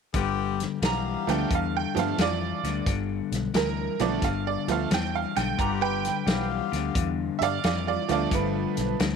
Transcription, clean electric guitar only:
0, 0, Header, 1, 2, 480
1, 0, Start_track
1, 0, Tempo, 681044
1, 98, Time_signature, 4, 2, 24, 8
1, 6454, End_track
2, 0, Start_track
2, 0, Title_t, "Clean electric guitar"
2, 0, Program_c, 0, 27
2, 101, Note_on_c, 0, 43, 76
2, 104, Note_on_c, 0, 50, 81
2, 549, Note_off_c, 0, 43, 0
2, 550, Note_off_c, 0, 50, 0
2, 582, Note_on_c, 0, 43, 85
2, 585, Note_on_c, 0, 52, 100
2, 870, Note_off_c, 0, 43, 0
2, 871, Note_off_c, 0, 52, 0
2, 906, Note_on_c, 0, 43, 72
2, 909, Note_on_c, 0, 50, 75
2, 1046, Note_off_c, 0, 43, 0
2, 1048, Note_off_c, 0, 50, 0
2, 1062, Note_on_c, 0, 43, 79
2, 1066, Note_on_c, 0, 50, 87
2, 1509, Note_off_c, 0, 43, 0
2, 1511, Note_off_c, 0, 50, 0
2, 1542, Note_on_c, 0, 43, 79
2, 1548, Note_on_c, 0, 52, 99
2, 1830, Note_off_c, 0, 43, 0
2, 1833, Note_off_c, 0, 52, 0
2, 1860, Note_on_c, 0, 43, 78
2, 1864, Note_on_c, 0, 50, 89
2, 2004, Note_off_c, 0, 43, 0
2, 2006, Note_off_c, 0, 50, 0
2, 2017, Note_on_c, 0, 43, 82
2, 2020, Note_on_c, 0, 50, 87
2, 2468, Note_off_c, 0, 43, 0
2, 2469, Note_off_c, 0, 50, 0
2, 2496, Note_on_c, 0, 43, 88
2, 2500, Note_on_c, 0, 52, 101
2, 2788, Note_off_c, 0, 43, 0
2, 2790, Note_off_c, 0, 52, 0
2, 2816, Note_on_c, 0, 43, 75
2, 2821, Note_on_c, 0, 50, 78
2, 2962, Note_off_c, 0, 43, 0
2, 2965, Note_off_c, 0, 50, 0
2, 2976, Note_on_c, 0, 43, 84
2, 2979, Note_on_c, 0, 50, 93
2, 3427, Note_off_c, 0, 43, 0
2, 3428, Note_off_c, 0, 50, 0
2, 3459, Note_on_c, 0, 43, 82
2, 3462, Note_on_c, 0, 52, 94
2, 3749, Note_off_c, 0, 43, 0
2, 3750, Note_off_c, 0, 52, 0
2, 3776, Note_on_c, 0, 43, 74
2, 3781, Note_on_c, 0, 50, 76
2, 3922, Note_off_c, 0, 43, 0
2, 3924, Note_off_c, 0, 50, 0
2, 3935, Note_on_c, 0, 43, 81
2, 3937, Note_on_c, 0, 50, 84
2, 4386, Note_off_c, 0, 43, 0
2, 4387, Note_off_c, 0, 50, 0
2, 4417, Note_on_c, 0, 43, 95
2, 4420, Note_on_c, 0, 52, 97
2, 4707, Note_off_c, 0, 43, 0
2, 4709, Note_off_c, 0, 52, 0
2, 4735, Note_on_c, 0, 43, 74
2, 4738, Note_on_c, 0, 50, 81
2, 4881, Note_off_c, 0, 43, 0
2, 4883, Note_off_c, 0, 50, 0
2, 4896, Note_on_c, 0, 43, 85
2, 4900, Note_on_c, 0, 50, 92
2, 5346, Note_off_c, 0, 43, 0
2, 5348, Note_off_c, 0, 50, 0
2, 5382, Note_on_c, 0, 43, 83
2, 5383, Note_on_c, 0, 52, 98
2, 5669, Note_off_c, 0, 43, 0
2, 5670, Note_off_c, 0, 52, 0
2, 5707, Note_on_c, 0, 43, 79
2, 5710, Note_on_c, 0, 50, 74
2, 5846, Note_off_c, 0, 43, 0
2, 5848, Note_off_c, 0, 50, 0
2, 5862, Note_on_c, 0, 43, 78
2, 5865, Note_on_c, 0, 50, 92
2, 6307, Note_off_c, 0, 43, 0
2, 6309, Note_off_c, 0, 50, 0
2, 6341, Note_on_c, 0, 43, 92
2, 6344, Note_on_c, 0, 52, 90
2, 6454, Note_off_c, 0, 43, 0
2, 6454, Note_off_c, 0, 52, 0
2, 6454, End_track
0, 0, End_of_file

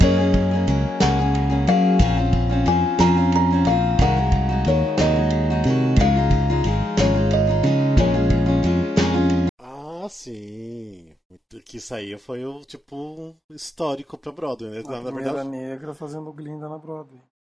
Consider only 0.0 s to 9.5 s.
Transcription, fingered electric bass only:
0, 0, Header, 1, 2, 480
1, 0, Start_track
1, 0, Key_signature, -5, "minor"
1, 0, Tempo, 662983
1, 19, Time_signature, 6, 3, 24, 8
1, 6873, End_track
2, 0, Start_track
2, 0, Title_t, "Fingered electric bass"
2, 0, Program_c, 0, 33
2, 6, Note_on_c, 0, 42, 99
2, 468, Note_off_c, 0, 42, 0
2, 491, Note_on_c, 0, 37, 98
2, 609, Note_off_c, 0, 37, 0
2, 743, Note_on_c, 0, 37, 88
2, 1197, Note_off_c, 0, 37, 0
2, 1214, Note_on_c, 0, 54, 90
2, 1438, Note_off_c, 0, 54, 0
2, 1442, Note_on_c, 0, 34, 92
2, 1906, Note_off_c, 0, 34, 0
2, 1933, Note_on_c, 0, 41, 102
2, 2049, Note_off_c, 0, 41, 0
2, 2169, Note_on_c, 0, 41, 94
2, 2629, Note_off_c, 0, 41, 0
2, 2646, Note_on_c, 0, 34, 90
2, 2879, Note_off_c, 0, 34, 0
2, 2893, Note_on_c, 0, 36, 102
2, 3351, Note_off_c, 0, 36, 0
2, 3376, Note_on_c, 0, 39, 105
2, 3491, Note_off_c, 0, 39, 0
2, 3616, Note_on_c, 0, 39, 92
2, 4072, Note_off_c, 0, 39, 0
2, 4094, Note_on_c, 0, 48, 96
2, 4316, Note_off_c, 0, 48, 0
2, 4320, Note_on_c, 0, 37, 103
2, 4784, Note_off_c, 0, 37, 0
2, 4814, Note_on_c, 0, 32, 97
2, 4929, Note_off_c, 0, 32, 0
2, 5055, Note_on_c, 0, 32, 97
2, 5512, Note_off_c, 0, 32, 0
2, 5528, Note_on_c, 0, 49, 98
2, 5760, Note_off_c, 0, 49, 0
2, 5767, Note_on_c, 0, 34, 97
2, 6228, Note_off_c, 0, 34, 0
2, 6256, Note_on_c, 0, 41, 94
2, 6371, Note_off_c, 0, 41, 0
2, 6500, Note_on_c, 0, 41, 94
2, 6873, Note_off_c, 0, 41, 0
2, 6873, End_track
0, 0, End_of_file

